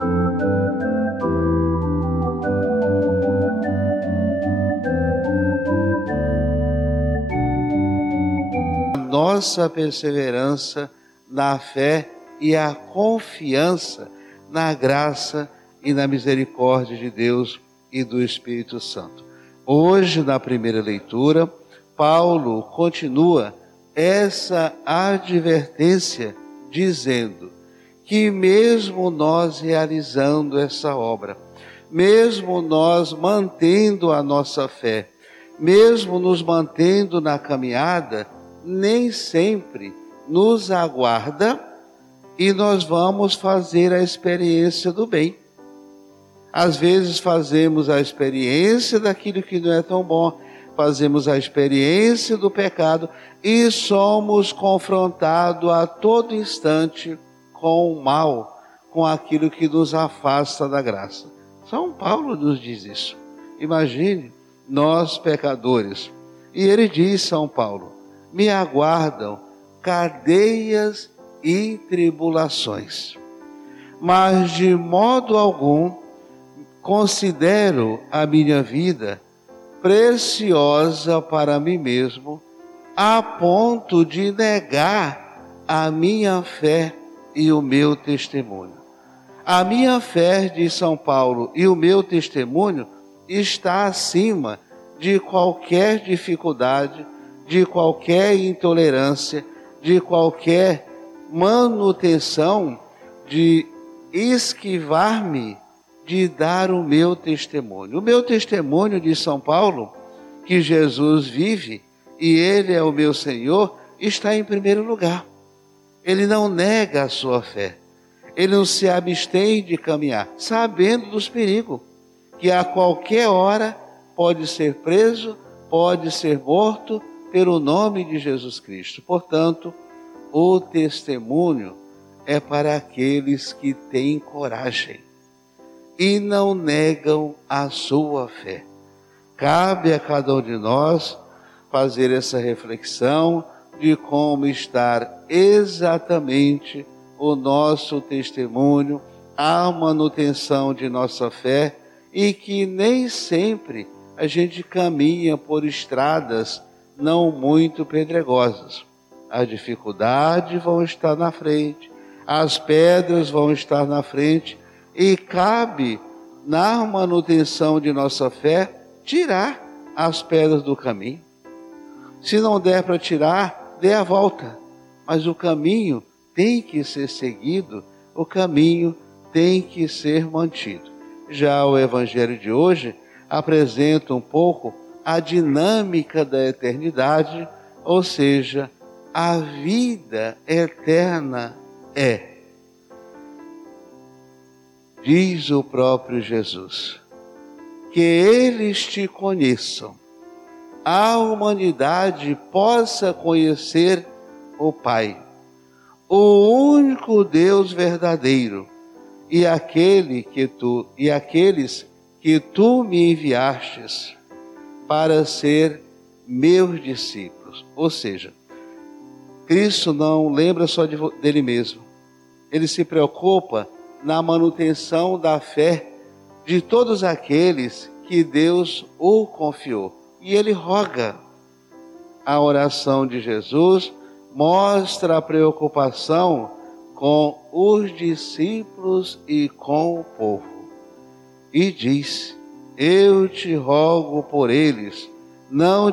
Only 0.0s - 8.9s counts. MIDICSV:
0, 0, Header, 1, 2, 480
1, 0, Start_track
1, 0, Tempo, 806452
1, 7, Time_signature, 6, 3, 24, 8
1, 2407, Tempo, 818554
1, 5282, End_track
2, 0, Start_track
2, 0, Title_t, "Pipe organ"
2, 0, Program_c, 0, 19
2, 1, Note_on_c, 0, 69, 73
2, 2, Note_on_c, 0, 41, 81
2, 2, Note_on_c, 0, 60, 67
2, 3, Note_on_c, 0, 53, 82
2, 152, Note_off_c, 0, 69, 0
2, 153, Note_off_c, 0, 41, 0
2, 153, Note_off_c, 0, 53, 0
2, 243, Note_on_c, 0, 55, 85
2, 243, Note_on_c, 0, 71, 66
2, 247, Note_on_c, 0, 43, 84
2, 393, Note_off_c, 0, 55, 0
2, 393, Note_off_c, 0, 71, 0
2, 396, Note_off_c, 0, 43, 0
2, 486, Note_on_c, 0, 72, 70
2, 487, Note_on_c, 0, 57, 78
2, 624, Note_off_c, 0, 60, 0
2, 635, Note_off_c, 0, 72, 0
2, 636, Note_off_c, 0, 57, 0
2, 724, Note_on_c, 0, 52, 87
2, 724, Note_on_c, 0, 64, 78
2, 725, Note_on_c, 0, 40, 87
2, 725, Note_on_c, 0, 67, 74
2, 1034, Note_off_c, 0, 64, 0
2, 1089, Note_on_c, 0, 62, 68
2, 1191, Note_off_c, 0, 62, 0
2, 1211, Note_on_c, 0, 60, 66
2, 1312, Note_off_c, 0, 60, 0
2, 1329, Note_on_c, 0, 59, 79
2, 1343, Note_off_c, 0, 52, 0
2, 1344, Note_off_c, 0, 40, 0
2, 1344, Note_off_c, 0, 67, 0
2, 1431, Note_off_c, 0, 59, 0
2, 1453, Note_on_c, 0, 59, 69
2, 1454, Note_on_c, 0, 43, 75
2, 1454, Note_on_c, 0, 55, 78
2, 1455, Note_on_c, 0, 71, 77
2, 1553, Note_off_c, 0, 43, 0
2, 1553, Note_off_c, 0, 55, 0
2, 1574, Note_on_c, 0, 57, 72
2, 1599, Note_off_c, 0, 59, 0
2, 1673, Note_off_c, 0, 57, 0
2, 1685, Note_on_c, 0, 62, 88
2, 1686, Note_on_c, 0, 55, 83
2, 1690, Note_on_c, 0, 43, 79
2, 1789, Note_off_c, 0, 55, 0
2, 1791, Note_off_c, 0, 43, 0
2, 1810, Note_on_c, 0, 42, 73
2, 1811, Note_on_c, 0, 54, 70
2, 1834, Note_off_c, 0, 62, 0
2, 1911, Note_off_c, 0, 42, 0
2, 1911, Note_off_c, 0, 54, 0
2, 1927, Note_on_c, 0, 60, 80
2, 1929, Note_on_c, 0, 55, 75
2, 1930, Note_on_c, 0, 43, 74
2, 2030, Note_off_c, 0, 43, 0
2, 2030, Note_off_c, 0, 55, 0
2, 2044, Note_on_c, 0, 57, 72
2, 2069, Note_off_c, 0, 71, 0
2, 2076, Note_off_c, 0, 60, 0
2, 2147, Note_off_c, 0, 57, 0
2, 2168, Note_on_c, 0, 55, 74
2, 2168, Note_on_c, 0, 59, 84
2, 2169, Note_on_c, 0, 74, 74
2, 2170, Note_on_c, 0, 43, 79
2, 2317, Note_off_c, 0, 55, 0
2, 2317, Note_off_c, 0, 59, 0
2, 2318, Note_off_c, 0, 43, 0
2, 2405, Note_on_c, 0, 54, 67
2, 2406, Note_on_c, 0, 57, 76
2, 2407, Note_on_c, 0, 42, 70
2, 2553, Note_off_c, 0, 54, 0
2, 2554, Note_off_c, 0, 57, 0
2, 2555, Note_off_c, 0, 42, 0
2, 2638, Note_on_c, 0, 55, 70
2, 2639, Note_on_c, 0, 43, 69
2, 2640, Note_on_c, 0, 59, 83
2, 2787, Note_off_c, 0, 74, 0
2, 2789, Note_off_c, 0, 43, 0
2, 2789, Note_off_c, 0, 55, 0
2, 2790, Note_off_c, 0, 59, 0
2, 2882, Note_on_c, 0, 60, 92
2, 2883, Note_on_c, 0, 40, 74
2, 2883, Note_on_c, 0, 52, 75
2, 2884, Note_on_c, 0, 72, 74
2, 3031, Note_off_c, 0, 52, 0
2, 3031, Note_off_c, 0, 60, 0
2, 3032, Note_off_c, 0, 40, 0
2, 3120, Note_on_c, 0, 42, 77
2, 3122, Note_on_c, 0, 54, 76
2, 3122, Note_on_c, 0, 62, 83
2, 3269, Note_off_c, 0, 42, 0
2, 3270, Note_off_c, 0, 54, 0
2, 3271, Note_off_c, 0, 62, 0
2, 3363, Note_on_c, 0, 43, 65
2, 3363, Note_on_c, 0, 55, 66
2, 3364, Note_on_c, 0, 64, 82
2, 3501, Note_off_c, 0, 72, 0
2, 3511, Note_off_c, 0, 55, 0
2, 3512, Note_off_c, 0, 43, 0
2, 3512, Note_off_c, 0, 64, 0
2, 3601, Note_on_c, 0, 50, 63
2, 3605, Note_on_c, 0, 59, 80
2, 3605, Note_on_c, 0, 74, 65
2, 3606, Note_on_c, 0, 38, 66
2, 4222, Note_off_c, 0, 50, 0
2, 4224, Note_off_c, 0, 59, 0
2, 4225, Note_off_c, 0, 38, 0
2, 4225, Note_off_c, 0, 74, 0
2, 4323, Note_on_c, 0, 47, 67
2, 4323, Note_on_c, 0, 62, 61
2, 4324, Note_on_c, 0, 35, 70
2, 4325, Note_on_c, 0, 78, 63
2, 4473, Note_off_c, 0, 47, 0
2, 4474, Note_off_c, 0, 35, 0
2, 4561, Note_on_c, 0, 55, 70
2, 4563, Note_on_c, 0, 43, 72
2, 4711, Note_off_c, 0, 55, 0
2, 4713, Note_off_c, 0, 43, 0
2, 4801, Note_on_c, 0, 42, 73
2, 4802, Note_on_c, 0, 54, 61
2, 4944, Note_off_c, 0, 62, 0
2, 4945, Note_off_c, 0, 78, 0
2, 4951, Note_off_c, 0, 42, 0
2, 4952, Note_off_c, 0, 54, 0
2, 5041, Note_on_c, 0, 59, 64
2, 5042, Note_on_c, 0, 40, 78
2, 5042, Note_on_c, 0, 79, 68
2, 5043, Note_on_c, 0, 52, 75
2, 5146, Note_off_c, 0, 59, 0
2, 5167, Note_on_c, 0, 60, 60
2, 5192, Note_off_c, 0, 40, 0
2, 5192, Note_off_c, 0, 52, 0
2, 5270, Note_off_c, 0, 60, 0
2, 5282, Note_off_c, 0, 79, 0
2, 5282, End_track
0, 0, End_of_file